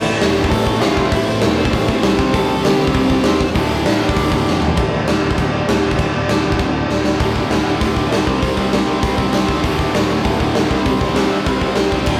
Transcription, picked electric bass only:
0.05 A1
0.21 E1
0.51 A1
0.67 A1
0.80 C2
1.12 A1
1.28 A1
1.42 E1
1.73 A1
1.89 A1
2.03 C2
2.19 C2
2.34 C2
2.48 C2
2.65 G1
2.95 C2
3.10 C2
3.24 E2
3.55 D1
3.69 D1
3.85 A1
4.17 D1
4.32 D1
4.48 F1
4.78 D1
4.92 D1
5.07 D1
5.23 D1
5.38 D1
5.68 D1
5.84 D1
5.99 D1
6.14 D1
6.29 D1
6.45 D1
6.59 D1
6.91 D1
7.06 D1
7.20 D1
7.50 D1
7.65 D1
7.81 D1
7.96 D1
8.10 D1
8.27 C2
8.42 C2
8.58 C2
8.71 C2
8.87 C2
9.03 C2
9.18 C2
9.32 C2
9.49 C#2
9.64 D1
9.93 D1
10.08 D1
10.25 D1
10.40 D1
10.54 D1
10.71 C2
10.86 C2
11.01 C2
11.15 C2
11.29 C2
11.47 C2
11.62 C2
11.76 C2
11.92 C#2
12.07 D1

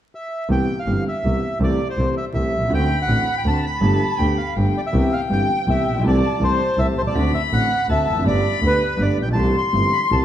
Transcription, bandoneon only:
0.15 E5
0.52 G5
0.79 F5
1.08 E5
1.64 D5
1.90 C5
2.17 E5
2.34 E5
2.74 G5
3.02 F#5
3.38 G5
3.48 A5
3.67 B5
4.78 D5
4.86 E5
5.13 F5
5.33 G5
5.70 E5
6.07 D5
6.44 C5
6.79 E5
6.98 C5
7.07 D5
7.35 E5
7.53 F#5
7.91 E5
8.27 D5
8.67 B4
9.02 D5
9.22 G5
9.33 A5
9.58 C6
9.93 B5
10.12 A5

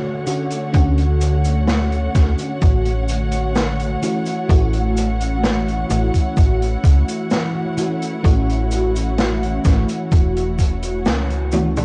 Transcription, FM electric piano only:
Already playing: D3 A3 C#4 F#4
0.26 D3 A3 C#4 F#4
0.72 D3 A3 C#4 F#4
2.14 D3 A3 C#4 F#4
4.02 E3 A3 C#4 F#4
4.48 E3 A3 C#4 F#4
5.89 E3 A3 C#4 F#4
7.77 E3 A3 C#4 F#4
8.23 E3 A3 C#4 F#4
9.65 E3 A3 C#4 F#4
11.52 E3 A3 C#4 F#4

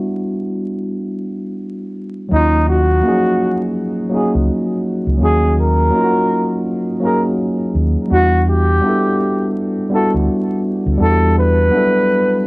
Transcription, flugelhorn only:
2.33 D#4
2.69 F#4
4.14 G#4
5.24 G#4
5.60 A#4
7.04 A#4
8.12 F#4
8.49 G4
9.94 A4
11.02 A4
11.38 B4

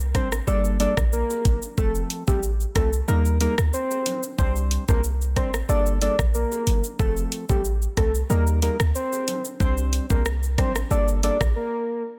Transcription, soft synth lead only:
0.15 C5
0.47 D5
0.80 D5
1.13 A#4
1.78 A4
2.28 G4
2.76 A4
3.08 A#4
3.41 A#4
3.73 C5
4.39 C5
4.89 A#4
5.37 C5
5.69 D5
6.02 D5
6.34 A#4
7.00 A4
7.50 G4
7.97 A4
8.30 A#4
8.63 A#4
8.95 C5
9.60 C5
10.10 A#4
10.58 C5
10.91 D5
11.23 D5
11.56 A#4

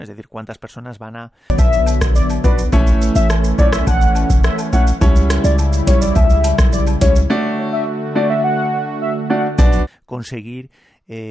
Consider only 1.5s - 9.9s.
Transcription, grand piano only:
2.44 B3 D4 F#4 D5
2.73 A3 C#4 E4 C#5
3.58 A3 C#4 E4 C#5
4.73 A3 C#4 E4 C#5
5.01 G3 C#4 E4 C#5
5.87 G3 C#4 E4 C#5
7.01 G3 C#4 E4 C#5
7.30 A3 D4 F#4 D5
8.15 A3 D4 F#4 D5
9.30 A3 D4 F#4 D5
9.58 B3 D4 F#4 D5

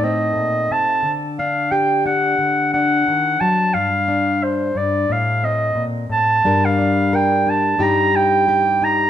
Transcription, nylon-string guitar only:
Already playing: A2 A3 D#4 A4
0.04 C4
0.36 A#2
0.71 C3
1.03 D3
1.39 D4
1.72 G4
2.06 D4
2.39 D3
2.74 D4
3.08 D#3
3.41 F#3
3.74 G2
4.08 D4
4.75 G2
5.09 A2
5.43 C4
5.75 A#2
6.09 A2
6.44 G2 G3 D4 A#4
6.79 D4
7.13 A#4
7.46 D4
7.78 G2 G3 D#4 G4
8.14 D#4
8.48 G4
8.82 D#4

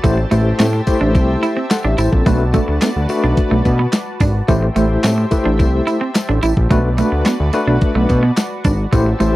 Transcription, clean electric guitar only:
0.04 A3
0.18 muted clean electric guitar stroke
0.31 A3
0.59 C4
0.73 muted clean electric guitar stroke
1.01 D4
1.15 muted clean electric guitar stroke
1.43 E4
1.57 C4
1.71 muted clean electric guitar stroke
1.85 D4
1.98 E4
2.26 A3
2.54 A3
2.68 muted clean electric guitar stroke
2.82 B3
3.10 muted clean electric guitar stroke
3.24 D4
3.51 A3
3.65 muted clean electric guitar stroke
3.79 B3
4.21 D4
4.48 A3
4.63 muted clean electric guitar stroke
4.76 A3
5.04 C4
5.18 muted clean electric guitar stroke
5.45 D4
5.59 muted clean electric guitar stroke
5.87 E4
6.01 C4
6.15 muted clean electric guitar stroke
6.29 D4
6.43 E4
6.71 A3
6.98 A3
7.12 muted clean electric guitar stroke
7.26 B3
7.54 muted clean electric guitar stroke
7.68 D4
7.95 A3
8.09 muted clean electric guitar stroke
8.23 B3
8.65 D4
8.93 A3
9.06 muted clean electric guitar stroke
9.20 A3

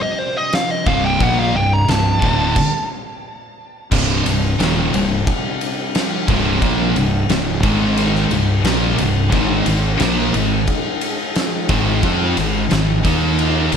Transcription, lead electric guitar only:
0.02 D#5
0.19 C5
0.37 D#5
0.55 F5
0.71 D#5
0.87 F5
1.06 G5
1.23 F#5
1.39 F5
1.56 G5
1.73 A#5
1.90 A5

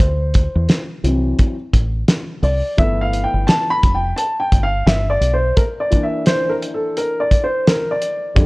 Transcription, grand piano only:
Already playing: C5
1.04 E3 F#3 C4
2.44 D5
2.77 E3 A3 B3 E5
3.01 F5
3.24 G5
3.47 A5
3.70 B5
3.95 G5
4.16 A5
4.40 G5
4.63 F5
4.87 E5
5.10 D5
5.34 C5
5.57 A#4
5.80 D5
5.91 E3 A#3 D4
6.03 E5
6.27 C5
6.49 A#4
6.74 A4
6.98 A#4
7.20 D5
7.44 C5
7.67 A#4
7.91 D5
8.35 G3 A3 D4

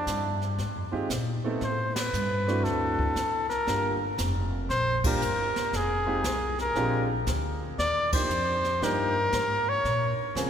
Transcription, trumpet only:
Already playing: D4
1.64 C5
1.95 B4
2.64 A4
3.50 A#4
4.70 C5
5.07 A#4
5.76 G#4
6.61 A#4
7.79 D5
8.14 C5
8.84 A#4
9.69 C#5

